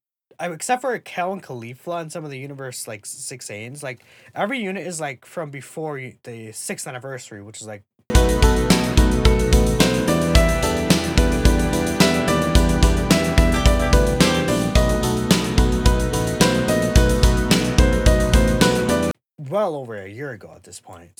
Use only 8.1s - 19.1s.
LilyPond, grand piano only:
\new Staff \with { instrumentName = "Grand piano" } { \time 4/4 \key b \phrygian \tempo 4 = 109 b'2 a'4 c''8 d''8 | e''4. b'4. e''8 d''8~ | d''4 e''8 e''8 d''8 b'8 c''8 d''8 | dis''2 b'4 c''8 dis''8 |
b'4. c''8 dis''8 c''8 b'8 d''8 | }